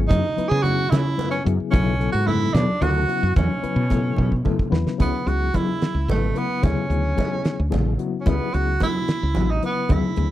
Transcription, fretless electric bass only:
0.10 F#2
0.38 muted fretless electric bass stroke
0.51 C#3
0.92 C#3
1.46 F#2
1.60 muted fretless electric bass stroke
1.73 B1
2.14 G#2
2.54 B2
2.82 D2
3.23 F#2
3.36 E2
3.64 muted fretless electric bass stroke
3.76 B2
4.18 B2
4.72 E2
4.87 muted fretless electric bass stroke
5.00 C#2
5.27 C#2
5.95 C#2
6.08 G#1
6.63 D2
6.90 D2
7.60 D2
7.73 A1
8.26 C#2
8.54 C#2
9.23 C#2
9.36 A1
9.90 D2
10.17 D2

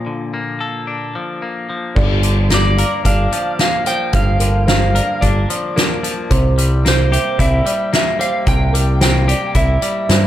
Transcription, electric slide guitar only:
2.54 D5
3.06 F5
3.61 F5
3.87 G5
4.15 F5
4.69 F5
5.21 D5
6.88 C5
7.41 E5
7.95 E5
8.21 F5
8.48 G5
9.03 G5
9.57 E5

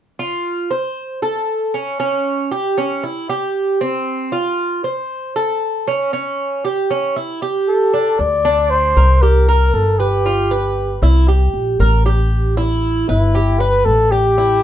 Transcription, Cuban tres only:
0.19 F4
0.70 C5
1.22 A4
1.74 C#4
2.00 C#4
2.51 G4
2.78 C#4
3.04 E4
3.29 G4
3.81 C4
4.32 F4
4.84 C5
5.36 A4
5.88 C#4
6.13 C#4
6.64 G4
6.91 C#4
7.16 E4
7.42 G4
7.94 D4
8.45 D4
8.97 A#4
9.23 G4
9.49 A#4
10.00 B4
10.26 F4
10.51 B4
11.03 E4
11.28 G4
11.80 A#4
12.06 G4
12.57 E4
13.09 B4
13.35 G4
13.60 B4
14.12 G4
14.38 E4

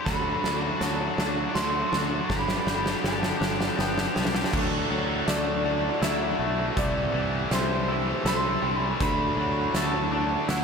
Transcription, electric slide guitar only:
0.05 B5
0.80 A5
1.54 C6
2.29 B5
3.04 A5
3.79 G5
5.29 D5
6.03 E5
6.78 D5
7.53 C5
8.27 C6
8.75 B5
9.02 B5
9.77 A5
10.50 F#5

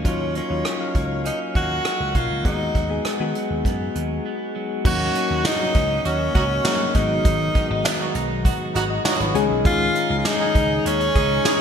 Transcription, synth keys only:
0.05 F#3 C#4 D#4 F4
0.50 F#3 C#4 D#4 F4
0.79 F#3 C#4 D#4 F5
2.45 G#3 B3 D#4 F#4
2.89 G#3 B3 D#4 G#4
3.20 G#3 B3 D#4 F#4
4.85 F#3 A#3 C#4 D#4 F#4
6.65 F#3 A#3 C#4 D#4 F#4
6.95 F#3 G#3 B3 D#4 F#4
8.90 F#4 D#5
9.05 F4 C#5
9.20 D#4 B4
9.34 D#3 G#3 C#4 D#4 G#4
11.45 D#3 G#3 C#4 D#4 G#4

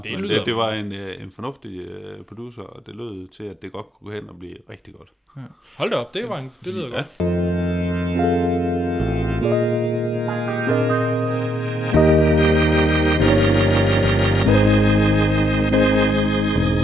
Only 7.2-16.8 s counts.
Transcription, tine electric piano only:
Already playing: C4 F4 A4 D#5
8.15 C4 F4 G#4 F5
8.24 A4
9.41 A#2 A#3 F4 G#4 D5
9.52 D#5
10.67 A#2 C4 G#4 A#4
10.71 D#5
11.92 D#3 A#3 D#4 G4
11.97 D#5
13.19 G2 A#3 D#4 G4 C5
13.29 C#5
14.45 G#2 G#3 C4 D#4 B4
14.55 C5
15.70 G#3 C4 D#4 C5

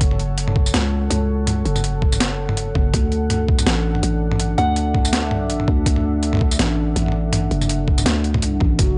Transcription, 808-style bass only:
0.01 F#1
0.74 C#2
1.10 C#2
1.65 F#1
2.75 F#1
2.94 D2
3.67 A1
4.03 A1
4.58 D2
5.68 D2
5.86 D2
6.59 A1
6.96 A1
7.51 F#1
8.06 D2
8.61 A1
8.79 F#1

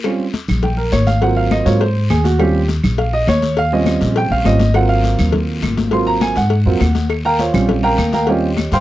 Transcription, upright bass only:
0.49 A#1
0.93 G#1
1.66 G#2
2.10 D#2
2.84 A#1
3.27 D#2
4.01 A#1
4.30 A#1
4.46 G#1
5.19 D#2
5.63 G#1
6.37 G#2
6.66 F2
6.81 D#2
7.54 A#1
7.98 D#2
8.72 G2

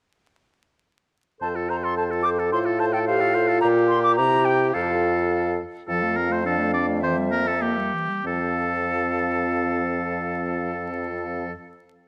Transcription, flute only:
1.42 A5
1.70 A#5
1.84 C6
1.97 A5
2.23 D6
2.53 C6
2.79 A5
2.93 G5
3.05 F5
3.61 A#5
3.88 C6
4.03 D6
4.16 A#5
4.45 G5
4.72 F5
5.89 F5
7.01 E5
8.25 F5

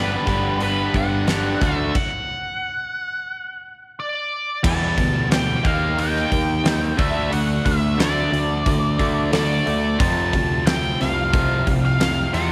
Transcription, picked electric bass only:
Already playing: G1
0.27 G1
0.94 G1
1.61 D2
4.64 E2
4.98 D2
5.65 D#2
6.32 D#2
6.99 D2
7.66 D2
8.32 D2
8.67 D2
9.00 D2
9.67 D2
10.01 F2
10.33 D2
11.02 C2
11.67 C2
12.34 E2

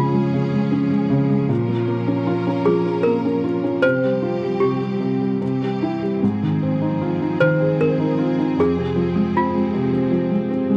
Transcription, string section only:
Already playing: F3 C#4 G#4
1.49 C#4 A#4
3.83 C4 G4
5.42 E3 C4 G4
6.23 F3 G#4
8.59 F3

